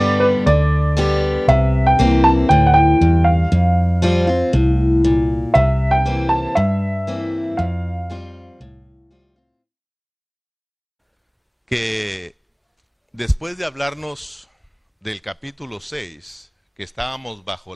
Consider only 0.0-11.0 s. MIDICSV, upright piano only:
0, 0, Header, 1, 2, 480
1, 0, Start_track
1, 0, Key_signature, -1, "major"
1, 0, Tempo, 508906
1, 1399, Time_signature, 4, 2, 24, 8
1, 10367, End_track
2, 0, Start_track
2, 0, Title_t, "Upright piano"
2, 0, Program_c, 0, 0
2, 0, Note_on_c, 0, 74, 97
2, 188, Note_on_c, 0, 71, 80
2, 208, Note_off_c, 0, 74, 0
2, 244, Note_off_c, 0, 71, 0
2, 437, Note_on_c, 0, 74, 78
2, 1120, Note_off_c, 0, 74, 0
2, 1402, Note_on_c, 0, 76, 77
2, 1735, Note_off_c, 0, 76, 0
2, 1760, Note_on_c, 0, 79, 92
2, 2111, Note_on_c, 0, 81, 98
2, 2130, Note_off_c, 0, 79, 0
2, 2165, Note_off_c, 0, 81, 0
2, 2347, Note_on_c, 0, 79, 99
2, 2513, Note_on_c, 0, 78, 72
2, 2532, Note_off_c, 0, 79, 0
2, 2582, Note_on_c, 0, 79, 100
2, 2589, Note_off_c, 0, 78, 0
2, 3060, Note_on_c, 0, 77, 75
2, 3084, Note_off_c, 0, 79, 0
2, 4711, Note_off_c, 0, 77, 0
2, 5224, Note_on_c, 0, 76, 83
2, 5565, Note_off_c, 0, 76, 0
2, 5576, Note_on_c, 0, 79, 93
2, 5933, Note_on_c, 0, 81, 93
2, 5957, Note_off_c, 0, 79, 0
2, 6181, Note_on_c, 0, 76, 82
2, 6192, Note_off_c, 0, 81, 0
2, 7142, Note_on_c, 0, 77, 73
2, 7178, Note_off_c, 0, 76, 0
2, 8551, Note_off_c, 0, 77, 0
2, 10367, End_track
0, 0, End_of_file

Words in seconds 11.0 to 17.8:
que después de hablarnos del capítulo 6, que estábamos bajo